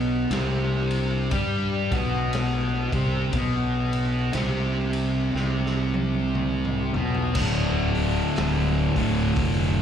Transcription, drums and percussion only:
0.31 snare, ride
0.91 ride
1.31 kick, ride
1.92 kick, snare, ride
2.33 snare, ride
2.92 kick, ride
3.33 kick, ride
3.93 ride
4.33 snare, ride
4.93 ride
5.36 snare
5.66 snare
5.94 high tom
6.14 high tom
6.35 mid tom
6.65 mid tom
6.94 floor tom
7.15 floor tom
7.35 kick, crash
7.95 open hi-hat
8.36 snare, open hi-hat
8.96 kick, open hi-hat
9.36 kick, open hi-hat

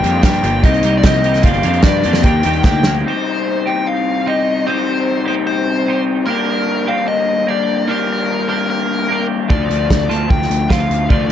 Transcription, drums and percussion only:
0.04 closed hi-hat
0.23 kick, snare, clap, closed hi-hat
0.33 closed hi-hat
0.44 closed hi-hat
0.64 kick, closed hi-hat
0.74 closed hi-hat
0.83 closed hi-hat
1.03 kick, snare, clap, closed hi-hat
1.14 closed hi-hat
1.24 closed hi-hat
1.34 snare, closed hi-hat
1.43 kick, closed hi-hat
1.54 closed hi-hat
1.63 closed hi-hat
1.73 closed hi-hat
1.82 kick, snare, clap, closed hi-hat
2.04 closed hi-hat
2.13 snare, closed hi-hat
2.23 kick, closed hi-hat
2.43 closed hi-hat
2.53 closed hi-hat
2.64 kick, snare, clap
2.83 snare
9.50 kick
9.71 closed hi-hat
9.90 kick, snare
10.11 closed hi-hat
10.30 kick
10.42 snare
10.51 closed hi-hat
10.70 kick, snare
10.91 closed hi-hat
11.10 kick

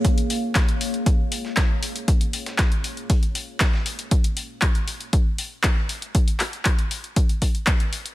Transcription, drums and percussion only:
0.05 kick, closed hi-hat
0.18 closed hi-hat
0.30 closed hi-hat, open hi-hat
0.55 kick, snare, clap, closed hi-hat
0.68 closed hi-hat
0.81 closed hi-hat, open hi-hat
0.94 closed hi-hat
1.06 kick, closed hi-hat
1.32 closed hi-hat, open hi-hat
1.45 snare
1.57 kick, snare, clap, closed hi-hat
1.83 closed hi-hat, open hi-hat
1.96 closed hi-hat
2.08 kick, closed hi-hat
2.21 closed hi-hat
2.33 closed hi-hat, open hi-hat
2.46 snare, closed hi-hat
2.58 kick, snare, clap, closed hi-hat
2.72 closed hi-hat
2.84 closed hi-hat, open hi-hat
2.97 closed hi-hat
3.10 kick, closed hi-hat, open hi-hat
3.23 closed hi-hat
3.35 closed hi-hat, open hi-hat
3.60 kick, snare, clap, closed hi-hat
3.74 snare
3.86 closed hi-hat, open hi-hat
3.99 closed hi-hat
4.11 kick, closed hi-hat
4.24 closed hi-hat
4.37 open hi-hat
4.62 kick, clap, closed hi-hat
4.75 closed hi-hat
4.88 open hi-hat
5.00 closed hi-hat
5.13 kick, closed hi-hat
5.38 open hi-hat
5.63 kick, clap, closed hi-hat
5.89 open hi-hat
6.02 closed hi-hat
6.15 kick, closed hi-hat
6.28 closed hi-hat
6.40 clap, open hi-hat
6.53 closed hi-hat
6.65 kick, clap, closed hi-hat
6.79 closed hi-hat
6.91 open hi-hat
7.04 closed hi-hat
7.16 kick, closed hi-hat
7.29 closed hi-hat
7.42 kick, open hi-hat
7.55 closed hi-hat
7.67 kick, clap, closed hi-hat
7.80 closed hi-hat
7.93 open hi-hat
8.06 closed hi-hat

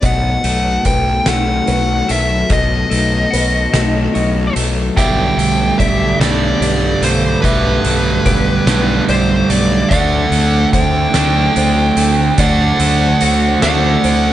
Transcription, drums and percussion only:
0.02 kick, closed hi-hat
0.44 closed hi-hat
0.85 kick, closed hi-hat
1.26 snare, closed hi-hat
1.67 closed hi-hat
2.09 closed hi-hat
2.50 kick, closed hi-hat
2.91 closed hi-hat
3.33 closed hi-hat
3.74 snare, closed hi-hat
4.15 closed hi-hat
4.56 closed hi-hat
4.97 kick, closed hi-hat
5.39 closed hi-hat
5.80 kick, closed hi-hat
6.21 snare, closed hi-hat
6.62 closed hi-hat
7.03 closed hi-hat
7.44 kick, closed hi-hat
7.84 closed hi-hat
8.26 kick, closed hi-hat
8.67 snare, closed hi-hat
9.09 closed hi-hat
9.50 closed hi-hat
9.91 kick, closed hi-hat
10.32 closed hi-hat
10.73 kick, closed hi-hat
11.14 snare, closed hi-hat
11.56 closed hi-hat
11.97 closed hi-hat
12.38 kick, closed hi-hat
12.80 closed hi-hat
13.21 closed hi-hat
13.62 snare, closed hi-hat
14.04 closed hi-hat

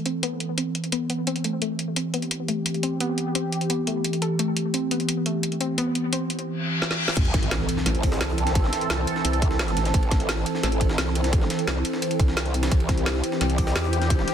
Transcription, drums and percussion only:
0.06 closed hi-hat
0.23 closed hi-hat
0.40 closed hi-hat
0.58 closed hi-hat
0.75 closed hi-hat
0.84 closed hi-hat
0.92 closed hi-hat
1.10 closed hi-hat
1.27 closed hi-hat
1.36 closed hi-hat
1.44 closed hi-hat
1.62 closed hi-hat
1.79 closed hi-hat
1.96 closed hi-hat
2.14 closed hi-hat
2.22 closed hi-hat
2.31 closed hi-hat
2.48 closed hi-hat
2.66 closed hi-hat
2.74 closed hi-hat
2.83 closed hi-hat
3.00 closed hi-hat
3.18 closed hi-hat
3.35 closed hi-hat
3.52 closed hi-hat
3.61 closed hi-hat
3.70 closed hi-hat
3.87 closed hi-hat
4.04 closed hi-hat
4.13 closed hi-hat
4.22 closed hi-hat
4.39 closed hi-hat
4.57 closed hi-hat
4.74 closed hi-hat
4.91 closed hi-hat
5.00 closed hi-hat
5.09 closed hi-hat
5.26 closed hi-hat
5.43 closed hi-hat
5.52 closed hi-hat
5.61 closed hi-hat
5.78 closed hi-hat
5.95 closed hi-hat
6.13 closed hi-hat
6.30 closed hi-hat
6.39 closed hi-hat
6.82 snare
6.91 snare
7.08 snare
7.17 kick, closed hi-hat, crash, ride
7.25 ride
7.34 kick, snare, closed hi-hat, ride
7.43 closed hi-hat
7.51 snare, closed hi-hat, ride
7.60 snare
7.69 closed hi-hat, ride
7.77 snare
7.86 snare, closed hi-hat, ride
7.95 closed hi-hat
8.03 kick, closed hi-hat, ride
8.12 snare
8.21 snare, closed hi-hat, ride
8.29 snare
8.38 closed hi-hat, ride
8.47 snare, closed hi-hat
8.55 kick, closed hi-hat, ride
8.64 snare
8.73 snare, closed hi-hat, ride
8.81 closed hi-hat
8.90 snare, closed hi-hat, ride
9.07 closed hi-hat, ride
9.16 snare
9.25 closed hi-hat, ride
9.33 closed hi-hat, ride
9.42 kick, closed hi-hat, ride
9.51 snare
9.59 snare, closed hi-hat, ride
9.68 snare, closed hi-hat
9.77 snare, closed hi-hat, ride
9.85 snare, closed hi-hat
9.94 kick, closed hi-hat, ride
10.03 ride
10.11 kick, snare, closed hi-hat, ride
10.20 closed hi-hat
10.29 snare, closed hi-hat, ride
10.37 snare
10.46 closed hi-hat, ride
10.55 snare
10.63 snare, closed hi-hat, ride
10.72 closed hi-hat
10.81 kick, closed hi-hat, ride
10.89 snare
10.98 snare, closed hi-hat, ride
11.07 snare
11.15 closed hi-hat, ride
11.24 snare, closed hi-hat
11.33 kick, closed hi-hat, ride
11.41 snare
11.50 snare, closed hi-hat, ride
11.59 closed hi-hat
11.67 snare, closed hi-hat, ride
11.85 closed hi-hat, ride
11.93 snare
12.02 closed hi-hat, ride
12.11 closed hi-hat, ride
12.20 kick, closed hi-hat, ride
12.28 snare
12.37 snare, closed hi-hat, ride
12.46 snare, closed hi-hat
12.54 closed hi-hat, ride
12.63 snare, closed hi-hat, ride
12.72 kick, closed hi-hat, ride
12.80 ride
12.89 kick, snare, closed hi-hat, ride
12.98 closed hi-hat
13.06 snare, closed hi-hat, ride
13.15 snare
13.24 closed hi-hat, ride
13.32 snare
13.41 snare, closed hi-hat, ride
13.50 closed hi-hat
13.58 kick, closed hi-hat, ride
13.67 snare
13.76 snare, closed hi-hat, ride
13.84 snare
13.93 closed hi-hat, ride
14.02 snare, closed hi-hat
14.10 kick, closed hi-hat, ride
14.19 snare
14.28 snare, closed hi-hat, ride

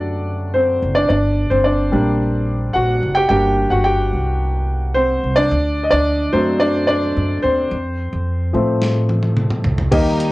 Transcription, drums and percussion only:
8.82 snare
9.09 high tom
9.23 high tom
9.37 mid tom
9.50 mid tom
9.64 floor tom
9.78 floor tom
9.92 kick, closed hi-hat, crash
10.20 closed hi-hat

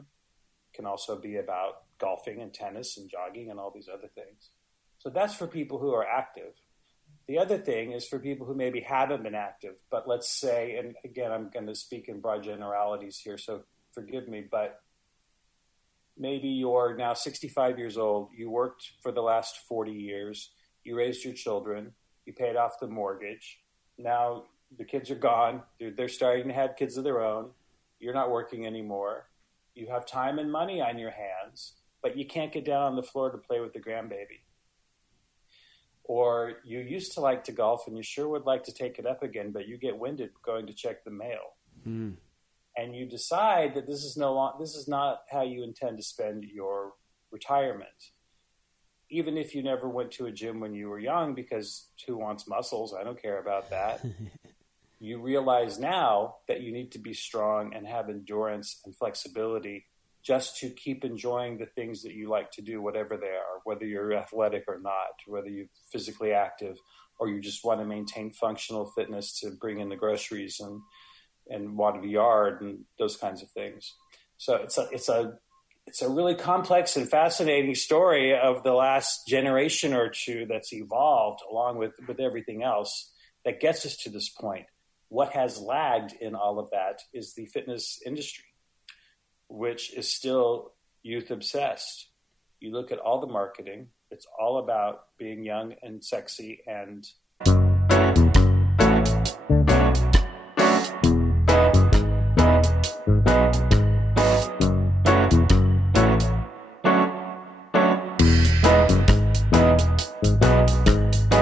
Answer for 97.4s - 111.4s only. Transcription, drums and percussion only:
97.46 closed hi-hat
97.91 closed hi-hat
98.16 closed hi-hat
98.34 kick, cross-stick, closed hi-hat
98.81 closed hi-hat
99.06 closed hi-hat
99.25 closed hi-hat
99.69 closed hi-hat
99.95 closed hi-hat
100.13 kick, cross-stick, closed hi-hat
100.59 open hi-hat
100.84 closed hi-hat
101.04 closed hi-hat
101.49 closed hi-hat
101.74 closed hi-hat
101.93 kick, cross-stick, closed hi-hat
102.39 closed hi-hat
102.64 closed hi-hat
102.84 closed hi-hat
103.28 closed hi-hat
103.53 closed hi-hat
103.71 kick, cross-stick, closed hi-hat
104.17 open hi-hat
104.42 closed hi-hat
104.61 closed hi-hat
105.06 closed hi-hat
105.31 closed hi-hat
105.50 kick, cross-stick, closed hi-hat
105.95 closed hi-hat
106.20 closed hi-hat
108.19 crash
108.45 closed hi-hat
108.64 closed hi-hat
108.89 closed hi-hat
109.08 kick, cross-stick, closed hi-hat
109.35 closed hi-hat
109.54 closed hi-hat
109.79 closed hi-hat
109.99 closed hi-hat
110.24 closed hi-hat
110.43 closed hi-hat
110.68 closed hi-hat
110.86 kick, cross-stick, closed hi-hat
111.13 closed hi-hat
111.32 closed hi-hat

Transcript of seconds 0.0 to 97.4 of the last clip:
It can also be about golfing and tennis and jogging and all these other things. So that's for people who are active. The other thing is for people who maybe haven't been active, but let's say, and again, I'm going to speak in broad generalities here, so forgive me, but maybe you're now 65 years old, you worked for the last 40 years, you raised your children, you paid off the mortgage. Now the kids are gone, they're, they're starting to have kids of their own, you're not working anymore, you have time and money on your hands, but you can't get down on the floor to play with the grandbaby. Or you used to like to golf and you sure would like to take it up again, but you get winded going to check the mail. Mm and you decide that this is no long, this is not how you intend to spend your retirement. Even if you never went to a gym when you were young, because who wants muscles? I don't care about that. you realize now that you need to be strong and have endurance and flexibility just to keep enjoying the things that you like to do, whatever they are, whether you're athletic or not, whether you're physically active or you just want to maintain functional fitness to bring in the groceries and and water the yard and those kinds of things. So it's a it's a it's a really complex and fascinating story of the last generation or two that's evolved along with, with everything else that gets us to this point. What has lagged in all of that is the fitness industry, which is still youth obsessed. You look at all the marketing, it's all about being young and sexy and